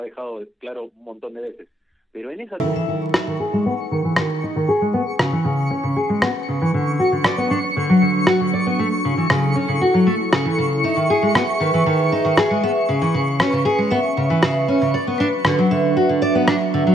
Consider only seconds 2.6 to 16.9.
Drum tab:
SD |--r---r-|--r---r-|--r---r-|--r---r-|

SD |--r---r-|--r---r-|--r---r-|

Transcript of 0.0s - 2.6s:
ha dejado claro un montón de veces. Pero en esa